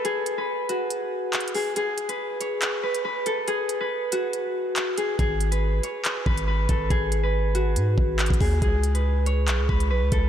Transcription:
Already playing: harp A4 B4 C#5
0.05 harp G#4, closed hi-hat
0.26 closed hi-hat
0.38 harp B4
0.69 harp F#4, closed hi-hat
0.90 closed hi-hat
1.33 clap, closed hi-hat
1.40 closed hi-hat
1.48 closed hi-hat
1.55 harp G#4, open hi-hat
1.76 harp G#4, closed hi-hat
1.98 closed hi-hat
2.09 harp B4, closed hi-hat
2.41 harp C#5, closed hi-hat
2.62 clap, closed hi-hat
2.83 harp B4
2.95 closed hi-hat
3.05 harp B4
3.26 harp A4, closed hi-hat
3.48 harp G#4, closed hi-hat
3.69 closed hi-hat
3.81 harp B4
4.12 harp F#4, closed hi-hat
4.33 closed hi-hat
4.76 clap, closed hi-hat
4.98 harp G#4, closed hi-hat
5.19 808-style bass G#1, harp G#4, kick, closed hi-hat
5.41 closed hi-hat
5.51 harp B4, closed hi-hat
5.83 harp C#5, closed hi-hat
6.05 clap, closed hi-hat
6.26 808-style bass G#1, harp B4, kick
6.37 closed hi-hat
6.47 harp B4
6.69 808-style bass G#1, harp A4, kick, closed hi-hat
6.90 808-style bass G#1, harp G#4, kick, closed hi-hat
7.12 closed hi-hat
7.23 harp B4
7.55 harp F#4, closed hi-hat
7.76 808-style bass G#2, closed hi-hat
7.98 808-style bass G#1, kick
8.19 clap, closed hi-hat
8.26 closed hi-hat
8.30 808-style bass G#1, kick, closed hi-hat
8.40 808-style bass D#2, harp G#4, kick, open hi-hat
8.62 808-style bass C#2, harp G#4, kick, closed hi-hat
8.83 closed hi-hat
8.94 harp B4, closed hi-hat
9.26 harp C#5, closed hi-hat
9.48 808-style bass B1, clap, closed hi-hat
9.59 808-style bass C#2
9.69 808-style bass C#2, harp B4, kick
9.80 closed hi-hat
9.90 808-style bass B1, harp B4
10.02 808-style bass C#2
10.12 808-style bass C#2, harp A4, kick, closed hi-hat

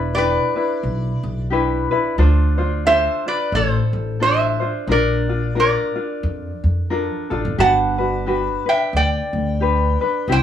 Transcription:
Already playing: upright bass E1, ukulele D4 E4 B4, resonator guitar played with a steel bar B4 D5
0.15 ukulele D4 E4 G4 B4, resonator guitar played with a steel bar B4 D5
0.56 ukulele D4 E4 B4
0.83 upright bass B1
1.23 upright bass B1
1.50 ukulele D4 E4 G4 B4
1.91 ukulele D4 E4 B4
2.18 upright bass D2, ukulele D4 F4 A4 C5
2.58 ukulele D4 F4 C5
2.86 ukulele D4 F4 A4 C5, resonator guitar played with a steel bar C5 E5
3.26 ukulele D4 F4, resonator guitar played with a steel bar B4 D5
3.52 upright bass A1, resonator guitar played with a steel bar C5
3.56 resonator guitar played with a steel bar A4
3.93 upright bass A1
4.20 ukulele D4 F4 A4 C5, resonator guitar played with a steel bar C5 E5
4.60 ukulele D4 F4 C5
4.87 upright bass A#1, ukulele D4 F4 A#4
4.91 resonator guitar played with a steel bar A#4 D5
5.29 ukulele D4 F4
5.55 ukulele D4 F4 A#4
5.60 resonator guitar played with a steel bar A#4 D5
5.95 ukulele D4 F4
6.23 upright bass F2
6.64 upright bass F2
6.90 ukulele D4 F4 A4 A#4
7.30 upright bass A1, ukulele D4 F4 A4
7.45 upright bass G1
7.58 upright bass G1, ukulele D4 F#4 G4 B4, resonator guitar played with a steel bar F#5 A5
7.98 ukulele D4 F#4 B4
8.26 ukulele D4 F#4 G4 B4
8.66 ukulele D4 B4, resonator guitar played with a steel bar E5 G5
8.93 upright bass D2, resonator guitar played with a steel bar D5 G5
9.33 upright bass D2
9.60 ukulele D4 G4 B4
10.01 ukulele D4 B4
10.28 upright bass C2, ukulele C4 E4 G4
10.32 resonator guitar played with a steel bar C5 F#5

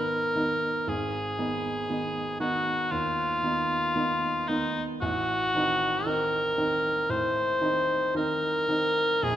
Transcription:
Already playing: grand piano G#1 D#3 B3 D#4, cor anglais A#4
0.35 grand piano D#3 B3 D#4
0.87 grand piano G#1, cor anglais G#4
1.38 grand piano D#3 B3 D#4
1.89 grand piano D#3 B3 D#4
2.40 grand piano D#3 B3 D#4, cor anglais F#4
2.91 grand piano D#2, cor anglais F4
3.43 grand piano D#3 B3 D#4
3.95 grand piano D#3 B3 D#4
4.48 grand piano D#3 B3 D#4, cor anglais D#4
5.01 grand piano A1, cor anglais F#4
5.55 grand piano D#3 C4 D#4
6.06 grand piano D#3 C4 D#4, cor anglais A#4
6.57 grand piano D#3 C4 D#4
7.10 grand piano A2, cor anglais C5
7.61 grand piano D#3 C4 D#4
8.14 grand piano D#3 C4 D#4, cor anglais A#4
8.68 grand piano D#3 C4 D#4
9.23 grand piano A#1, cor anglais G#4

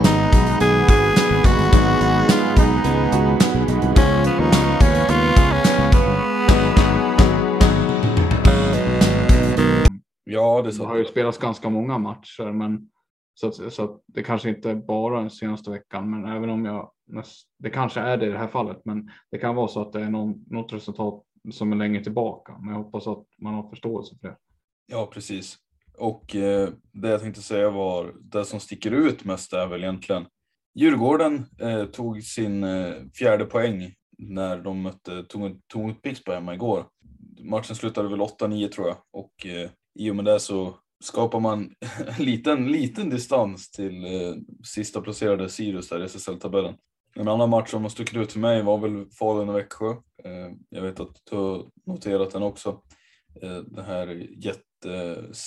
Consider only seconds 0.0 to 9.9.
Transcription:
Already playing: overdriven electric guitar G#2 D#3 G#3 D#4, grand piano F#3 G#3 B3 D#4 F#4, clean electric guitar D#4, analog synth pad G#4 F#5 B5
0.04 fretless electric bass G#1, clean electric guitar B3, tenor saxophone D#4, snare, closed hi-hat, tambourine
0.32 fretless electric bass B1, clean electric guitar D#4, kick, closed hi-hat
0.47 closed hi-hat
0.60 fretless electric bass B1, overdriven electric guitar G#2 D#3 G#3, clean electric guitar B3, tenor saxophone G#4, closed hi-hat
0.88 fretless electric bass G#1, clean electric guitar F#4, tenor saxophone G#4, kick, closed hi-hat
1.16 overdriven electric guitar G#2 D#3 G#3, clean electric guitar B3, snare, closed hi-hat, tambourine
1.31 fretless electric bass G#1
1.44 fretless electric bass F#1, clean electric guitar D#4, tenor saxophone F#4, kick, closed hi-hat
1.59 fretless electric bass G1, closed hi-hat
1.72 fretless electric bass G#1, overdriven electric guitar G#2 D#3 G#3, grand piano F#3 G#3 B3 D#4 F#4, clean electric guitar B3, kick, closed hi-hat
2.01 fretless electric bass G#1, clean electric guitar D#4, closed hi-hat
2.28 overdriven electric guitar G#2 D#3 G#3, clean electric guitar B3, tenor saxophone F4, snare, closed hi-hat, tambourine
2.57 fretless electric bass B1, clean electric guitar D#4, tenor saxophone D#4, kick, closed hi-hat
2.84 fretless electric bass C#2, overdriven electric guitar G#2 D#3 G#3, clean electric guitar B3, closed hi-hat
3.12 fretless electric bass C#2, clean electric guitar F#4, closed hi-hat
3.40 overdriven electric guitar G#2 D#3 G#3, clean electric guitar B3, snare, closed hi-hat, tambourine
3.54 fretless electric bass B1
3.68 fretless electric bass B1, clean electric guitar D#4, closed hi-hat
3.82 fretless electric bass C2, closed hi-hat
3.95 fretless electric bass C#2, overdriven electric guitar C#3 G#3 C#4, grand piano F3 G#3 B3 C#4 F4, clean electric guitar F3, tenor saxophone C#4, analog synth pad B4 F5 C#6, kick, closed hi-hat
4.24 tenor saxophone B3, clean electric guitar C#4, closed hi-hat
4.39 fretless electric bass D#2, tenor saxophone D#4
4.52 fretless electric bass C#2, overdriven electric guitar C#3 G#3 C#4, clean electric guitar B3, snare, closed hi-hat, tambourine
4.80 fretless electric bass D#2, clean electric guitar C#4, tenor saxophone C#4, kick, closed hi-hat
4.95 closed hi-hat
5.08 fretless electric bass D#2, overdriven electric guitar C#3 G#3 C#4, clean electric guitar B3, tenor saxophone F4, closed hi-hat
5.36 fretless electric bass C#2, clean electric guitar G#4, kick, closed hi-hat
5.52 tenor saxophone C#4
5.64 overdriven electric guitar C#3 G#3 C#4, clean electric guitar B3, snare, closed hi-hat, tambourine
5.78 fretless electric bass C#2
5.92 fretless electric bass F#1, tenor saxophone B3, clean electric guitar C#4, kick, closed hi-hat
6.06 fretless electric bass G1
6.21 analog synth pad G#4 F#5 B5
6.48 fretless electric bass G#1, overdriven electric guitar G#2 D#3 G#3, grand piano F#3 G#3 B3 D#4 F#4, kick, snare, crash
6.75 fretless electric bass G#1, overdriven electric guitar G#2 D#3 G#3, grand piano F#3 G#3 B3 D#4 F#4, kick, snare
7.18 fretless electric bass G#1, overdriven electric guitar G#2 D#3 G#3, grand piano F#3 G#3 B3 D#4 F#4, kick, snare
7.60 fretless electric bass G#1, overdriven electric guitar G#2 D#3 G#3, grand piano F#3 G#3 B3 D#4 F#4, kick, snare, crash
7.89 high tom
8.03 mid tom
8.17 mid tom
8.31 floor tom
8.44 fretless electric bass G#1, overdriven electric guitar G#2 D#3, tenor saxophone C#3, grand piano F#3 G#3 B3 D#4 F#4, clean electric guitar F#3, kick, crash
8.48 overdriven electric guitar G#3
8.73 tenor saxophone B2, clean electric guitar D#4, closed hi-hat
8.87 fretless electric bass B1
9.01 fretless electric bass G#1, clean electric guitar B3, snare, closed hi-hat, tambourine
9.29 fretless electric bass B1, clean electric guitar D#4, kick, closed hi-hat
9.43 closed hi-hat
9.56 fretless electric bass B1, overdriven electric guitar G#2 D#3 G#3, tenor saxophone D#3, clean electric guitar B3, closed hi-hat
9.85 closed hi-hat

